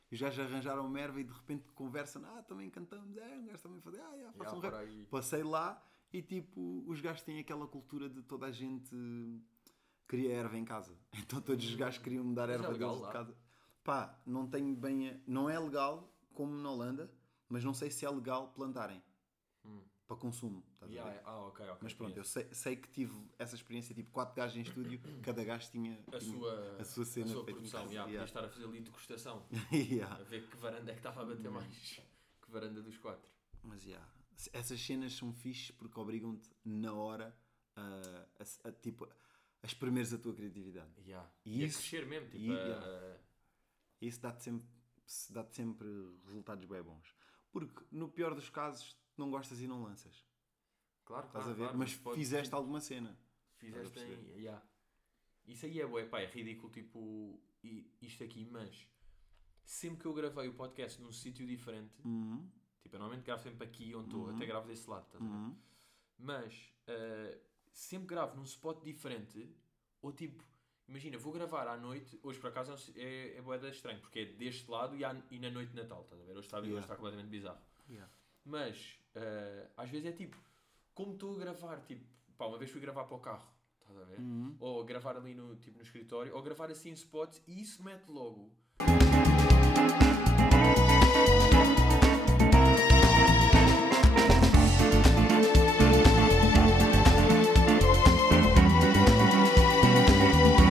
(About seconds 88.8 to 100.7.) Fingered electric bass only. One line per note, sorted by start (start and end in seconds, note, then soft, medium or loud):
88.88 88.96 E2 loud
89.00 89.18 D2 loud
89.26 89.43 D2 medium
89.50 89.68 C2 medium
90.26 90.44 A#1 medium
90.52 90.69 B1 loud
90.77 91.03 B1 loud
91.27 91.45 F#1 medium
91.78 91.95 B1 medium
92.28 92.45 B1 loud
92.53 92.70 C2 loud
92.90 92.99 C2 medium
93.03 93.21 A#1 loud
93.28 93.45 A#1 medium
93.53 93.71 A1 medium
94.29 94.46 E1 medium
94.54 94.80 F1 loud
94.92 95.01 G1 medium
95.05 95.22 A1 medium
95.80 95.98 C2 medium
96.05 96.23 A1 medium
96.31 96.48 E1 loud
96.56 96.82 F1 loud
96.94 97.02 G1 loud
97.06 97.23 F1 loud
97.81 97.98 F1 medium
98.06 98.15 F2 loud
98.31 98.40 E2 loud
98.44 98.53 D#1 loud
98.56 98.83 E2 loud
98.95 99.03 G2 medium
99.07 99.24 A2 loud
99.83 100.00 B2 medium
100.08 100.25 G2 loud
100.33 100.50 D#2 medium
100.58 100.70 E2 loud